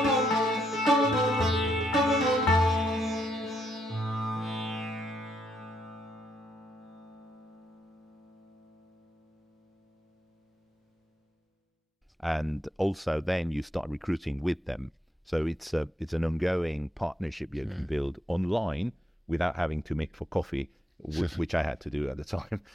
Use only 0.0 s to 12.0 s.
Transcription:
0, 0, Header, 1, 4, 480
1, 0, Start_track
1, 0, Tempo, 537153
1, 275, Time_signature, 4, 2, 24, 8
1, 3630, Tempo, 523104
1, 10926, End_track
2, 0, Start_track
2, 0, Title_t, "Sitar"
2, 0, Program_c, 0, 104
2, 0, Note_on_c, 0, 69, 44
2, 38, Note_on_c, 0, 59, 103
2, 139, Note_off_c, 0, 69, 0
2, 271, Note_off_c, 0, 59, 0
2, 274, Note_on_c, 0, 57, 80
2, 399, Note_on_c, 0, 69, 42
2, 502, Note_off_c, 0, 57, 0
2, 625, Note_off_c, 0, 69, 0
2, 651, Note_on_c, 0, 69, 50
2, 772, Note_on_c, 0, 61, 123
2, 872, Note_off_c, 0, 69, 0
2, 896, Note_on_c, 0, 69, 39
2, 1001, Note_off_c, 0, 61, 0
2, 1005, Note_on_c, 0, 59, 89
2, 1115, Note_off_c, 0, 69, 0
2, 1137, Note_on_c, 0, 69, 43
2, 1254, Note_off_c, 0, 59, 0
2, 1255, Note_on_c, 0, 57, 96
2, 1357, Note_off_c, 0, 69, 0
2, 1368, Note_on_c, 0, 69, 44
2, 1476, Note_off_c, 0, 57, 0
2, 1488, Note_off_c, 0, 69, 0
2, 1498, Note_on_c, 0, 69, 43
2, 1602, Note_off_c, 0, 69, 0
2, 1613, Note_on_c, 0, 69, 46
2, 1731, Note_on_c, 0, 61, 114
2, 1835, Note_off_c, 0, 69, 0
2, 1849, Note_on_c, 0, 69, 43
2, 1970, Note_off_c, 0, 61, 0
2, 1973, Note_on_c, 0, 59, 112
2, 2072, Note_off_c, 0, 69, 0
2, 2156, Note_off_c, 0, 59, 0
2, 2167, Note_on_c, 0, 59, 64
2, 2207, Note_off_c, 0, 59, 0
2, 2211, Note_on_c, 0, 57, 85
2, 5013, Note_off_c, 0, 57, 0
2, 10926, End_track
3, 0, Start_track
3, 0, Title_t, "Tanpura"
3, 0, Program_c, 1, 104
3, 0, Note_on_c, 1, 45, 63
3, 0, Note_on_c, 1, 52, 70
3, 0, Note_on_c, 1, 57, 66
3, 48, Note_off_c, 1, 57, 0
3, 48, Note_on_c, 1, 57, 69
3, 484, Note_off_c, 1, 57, 0
3, 484, Note_on_c, 1, 57, 70
3, 917, Note_off_c, 1, 45, 0
3, 920, Note_on_c, 1, 45, 66
3, 1347, Note_off_c, 1, 52, 0
3, 1350, Note_on_c, 1, 52, 72
3, 1781, Note_off_c, 1, 57, 0
3, 1781, Note_on_c, 1, 57, 63
3, 2205, Note_off_c, 1, 52, 0
3, 2205, Note_on_c, 1, 52, 57
3, 2626, Note_off_c, 1, 57, 0
3, 2626, Note_on_c, 1, 57, 68
3, 3062, Note_off_c, 1, 57, 0
3, 3062, Note_on_c, 1, 57, 65
3, 3474, Note_off_c, 1, 45, 0
3, 3478, Note_on_c, 1, 45, 70
3, 3900, Note_off_c, 1, 52, 0
3, 3900, Note_on_c, 1, 52, 72
3, 8646, Note_off_c, 1, 57, 0
3, 10034, Note_off_c, 1, 45, 0
3, 10461, Note_off_c, 1, 52, 0
3, 10926, End_track
4, 0, Start_track
4, 0, Title_t, "Tabla"
4, 40, Note_on_c, 9, 37, 76
4, 129, Note_off_c, 9, 37, 0
4, 160, Note_on_c, 9, 62, 73
4, 249, Note_off_c, 9, 62, 0
4, 273, Note_on_c, 9, 60, 85
4, 362, Note_off_c, 9, 60, 0
4, 516, Note_on_c, 9, 62, 70
4, 605, Note_off_c, 9, 62, 0
4, 763, Note_on_c, 9, 60, 85
4, 853, Note_off_c, 9, 60, 0
4, 1000, Note_on_c, 9, 37, 67
4, 1089, Note_off_c, 9, 37, 0
4, 1120, Note_on_c, 9, 62, 79
4, 1209, Note_off_c, 9, 62, 0
4, 1244, Note_on_c, 9, 60, 90
4, 1244, Note_on_c, 9, 64, 84
4, 1333, Note_off_c, 9, 60, 0
4, 1333, Note_off_c, 9, 64, 0
4, 1482, Note_on_c, 9, 64, 64
4, 1572, Note_off_c, 9, 64, 0
4, 1724, Note_on_c, 9, 60, 86
4, 1724, Note_on_c, 9, 64, 78
4, 1813, Note_off_c, 9, 60, 0
4, 1813, Note_off_c, 9, 64, 0
4, 1972, Note_on_c, 9, 62, 79
4, 2061, Note_off_c, 9, 62, 0
4, 2208, Note_on_c, 9, 60, 127
4, 2208, Note_on_c, 9, 64, 118
4, 2297, Note_off_c, 9, 60, 0
4, 2297, Note_off_c, 9, 64, 0
4, 10926, End_track
0, 0, End_of_file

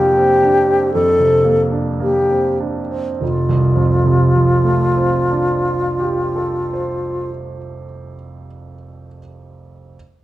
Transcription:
0, 0, Header, 1, 3, 480
1, 0, Start_track
1, 0, Key_signature, -1, "major"
1, 0, Tempo, 1010101
1, 440, Tempo, 1079137
1, 920, Tempo, 1200000
1, 1400, Time_signature, 4, 2, 24, 8
1, 1400, Tempo, 1132075
1, 4380, End_track
2, 0, Start_track
2, 0, Title_t, "Alto flute"
2, 0, Program_c, 0, 73
2, 0, Note_on_c, 0, 67, 65
2, 441, Note_off_c, 0, 67, 0
2, 445, Note_on_c, 0, 69, 64
2, 752, Note_off_c, 0, 69, 0
2, 928, Note_on_c, 0, 67, 45
2, 1148, Note_off_c, 0, 67, 0
2, 1401, Note_on_c, 0, 65, 41
2, 3137, Note_off_c, 0, 65, 0
2, 4380, End_track
3, 0, Start_track
3, 0, Title_t, "Grand piano"
3, 0, Program_c, 1, 0
3, 0, Control_c, 1, 64, 127
3, 0, Note_on_c, 1, 41, 47
3, 0, Note_on_c, 1, 48, 32
3, 0, Note_on_c, 1, 58, 36
3, 0, Note_on_c, 1, 62, 37
3, 83, Note_on_c, 1, 60, 34
3, 150, Note_off_c, 1, 58, 0
3, 205, Note_off_c, 1, 62, 0
3, 205, Note_on_c, 1, 62, 36
3, 272, Note_off_c, 1, 60, 0
3, 321, Note_on_c, 1, 60, 33
3, 394, Note_off_c, 1, 62, 0
3, 422, Note_off_c, 1, 41, 0
3, 449, Note_on_c, 1, 41, 38
3, 511, Note_off_c, 1, 60, 0
3, 561, Note_off_c, 1, 48, 0
3, 561, Note_on_c, 1, 48, 31
3, 671, Note_on_c, 1, 58, 30
3, 749, Note_off_c, 1, 48, 0
3, 792, Note_on_c, 1, 62, 31
3, 869, Note_off_c, 1, 58, 0
3, 918, Note_on_c, 1, 58, 33
3, 989, Note_off_c, 1, 62, 0
3, 1041, Note_on_c, 1, 60, 29
3, 1109, Note_off_c, 1, 58, 0
3, 1158, Note_on_c, 1, 62, 28
3, 1236, Note_off_c, 1, 60, 0
3, 1284, Note_on_c, 1, 60, 28
3, 1353, Note_off_c, 1, 62, 0
3, 1388, Note_off_c, 1, 41, 0
3, 1400, Note_off_c, 1, 60, 0
3, 1401, Note_on_c, 1, 29, 35
3, 1411, Control_c, 1, 64, 0
3, 1514, Control_c, 1, 64, 127
3, 1520, Note_on_c, 1, 36, 33
3, 1632, Note_on_c, 1, 41, 30
3, 1760, Note_on_c, 1, 48, 31
3, 1887, Note_on_c, 1, 53, 31
3, 2010, Note_on_c, 1, 57, 28
3, 2148, Note_on_c, 1, 60, 28
3, 2292, Note_on_c, 1, 62, 27
3, 2437, Note_on_c, 1, 65, 27
3, 2583, Note_on_c, 1, 67, 28
3, 2736, Note_on_c, 1, 69, 25
3, 2896, Note_on_c, 1, 72, 24
3, 3137, Note_off_c, 1, 29, 0
3, 3256, Note_off_c, 1, 36, 0
3, 3368, Note_off_c, 1, 41, 0
3, 3496, Note_off_c, 1, 48, 0
3, 3623, Note_off_c, 1, 53, 0
3, 3745, Note_off_c, 1, 57, 0
3, 3883, Note_off_c, 1, 60, 0
3, 3937, Note_off_c, 1, 69, 0
3, 3937, Note_off_c, 1, 72, 0
3, 3938, Note_off_c, 1, 67, 0
3, 3941, Note_off_c, 1, 62, 0
3, 3941, Note_off_c, 1, 65, 0
3, 4263, Control_c, 1, 64, 0
3, 4380, End_track
0, 0, End_of_file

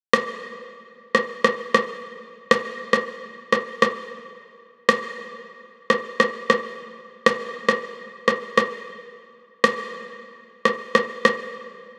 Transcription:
0, 0, Header, 1, 2, 480
1, 0, Start_track
1, 0, Tempo, 594059
1, 1650, Time_signature, 4, 2, 24, 8
1, 9684, End_track
2, 0, Start_track
2, 0, Title_t, "Drums"
2, 109, Note_on_c, 9, 37, 100
2, 189, Note_off_c, 9, 37, 0
2, 927, Note_on_c, 9, 37, 81
2, 1008, Note_off_c, 9, 37, 0
2, 1167, Note_on_c, 9, 37, 89
2, 1248, Note_off_c, 9, 37, 0
2, 1410, Note_on_c, 9, 37, 94
2, 1491, Note_off_c, 9, 37, 0
2, 2029, Note_on_c, 9, 37, 99
2, 2110, Note_off_c, 9, 37, 0
2, 2368, Note_on_c, 9, 37, 87
2, 2449, Note_off_c, 9, 37, 0
2, 2848, Note_on_c, 9, 37, 82
2, 2929, Note_off_c, 9, 37, 0
2, 3088, Note_on_c, 9, 37, 89
2, 3169, Note_off_c, 9, 37, 0
2, 3949, Note_on_c, 9, 37, 102
2, 4030, Note_off_c, 9, 37, 0
2, 4768, Note_on_c, 9, 37, 81
2, 4848, Note_off_c, 9, 37, 0
2, 5009, Note_on_c, 9, 37, 89
2, 5090, Note_off_c, 9, 37, 0
2, 5251, Note_on_c, 9, 37, 87
2, 5332, Note_off_c, 9, 37, 0
2, 5869, Note_on_c, 9, 37, 100
2, 5950, Note_off_c, 9, 37, 0
2, 6210, Note_on_c, 9, 37, 90
2, 6291, Note_off_c, 9, 37, 0
2, 6689, Note_on_c, 9, 37, 80
2, 6769, Note_off_c, 9, 37, 0
2, 6929, Note_on_c, 9, 37, 90
2, 7009, Note_off_c, 9, 37, 0
2, 7789, Note_on_c, 9, 37, 105
2, 7870, Note_off_c, 9, 37, 0
2, 8608, Note_on_c, 9, 37, 81
2, 8689, Note_off_c, 9, 37, 0
2, 8848, Note_on_c, 9, 37, 93
2, 8928, Note_off_c, 9, 37, 0
2, 9090, Note_on_c, 9, 37, 93
2, 9171, Note_off_c, 9, 37, 0
2, 9684, End_track
0, 0, End_of_file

